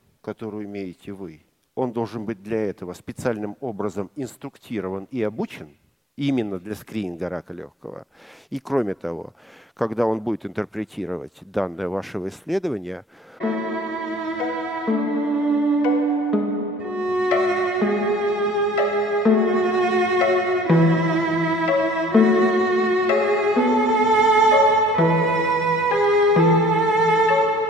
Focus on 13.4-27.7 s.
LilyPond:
<<
  \new Staff \with { instrumentName = "Violin" } { \time 6/8 \key a \major \tempo 4. = 42 r4 fis''8 r4 fis''8 | r4 e''8 r4 e''8 | r4 e''8 r4 e''8 | \key e \major r4 e''8 r4 dis''8 |
r4 gis''8 r4 a''8 | }
  \new Staff \with { instrumentName = "Violin" } { \time 6/8 \key a \major r4 b'8 r4 b'8 | r4 d''8 r4 d''8 | r4 cis''8 r4 cis''8 | \key e \major r4 cis''8 r4 cis''8 |
r4 b'8 r4 cis''8 | }
  \new Staff \with { instrumentName = "Cello" } { \time 6/8 \key a \major e'4. d'4. | r8 fis'4 gis'4. | fis'4. e'4. | \key e \major fis'4 gis'8 a'4. |
b'4 gis'8 a'4. | }
  \new Staff \with { instrumentName = "Viola" } { \clef bass \time 6/8 \key a \major a4. a4. | gis4. gis4. | a4. e4. | \key e \major a4. b4. |
e4. e4. | }
>>